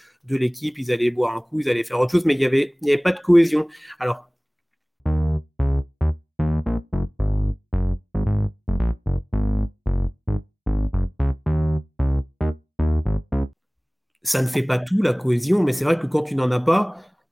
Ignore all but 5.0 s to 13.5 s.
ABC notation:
X:1
M:4/4
L:1/16
Q:"Swing 16ths" 1/4=112
K:Ebm
V:1 name="Analog synth bass" clef=bass
E,,3 z D,,2 z E,, z2 E,,2 B,,, z G,,, z | A,,,3 z G,,,2 z A,,, A,,,2 z G,,, B,,, z G,,, z | A,,,3 z G,,,2 z A,,, z2 A,,,2 G,,, z D,, z | E,,3 z D,,2 z E,, z2 E,,2 A,,, z D,, z |]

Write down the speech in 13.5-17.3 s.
ça ne fait pas tout, la cohésion, mais c'est vrai que quand tu n'en as pas,